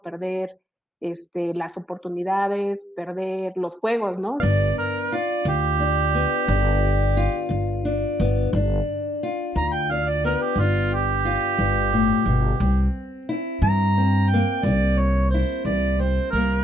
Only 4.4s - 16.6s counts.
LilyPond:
<<
  \new Staff \with { instrumentName = "Harmonica" } { \time 12/8 \key g \mixolydian \tempo 4. = 59 d''8 bes'8 d''8 g'2. r4. | r4. bes''16 g''16 f''16 d''16 bes'16 g'16 f'8 g'2~ g'8~ | g'8 r4 bes''4 g''8 d''8 cis''8 c''8 d''8 c''8 bes'8 | }
  \new Staff \with { instrumentName = "Steel-string acoustic guitar" } { \time 12/8 \key g \mixolydian << { d'4 f'4 d'8 b8 d'4 f'4 d'8 b8 | d'4 f'4 d'8 b8 d'4 f'2 | c'4 e'4 c'8 bes8 c'4 e'4 c'8 bes8 | } \\ { g,4 r8 d4 r8 g,4 r8 d4 r8 | g,4 r8 d4 r8 g,4 r8 g,8 a,8 b,8 | c4 r8 e4 r8 c4 r8 e4 r8 | } >> }
  \new Staff \with { instrumentName = "Upright bass" } { \clef bass \time 12/8 \key g \mixolydian g,,8 r4 d,4. g,,4. g,,4 g,,8 | g,,8 r4 d,4. g,,4. g,,4 g,,8 | c,8 r4 g,4. c,4. c,4 c,8 | }
>>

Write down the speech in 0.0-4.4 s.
perder este, las oportunidades, perder los juegos, ¿no? O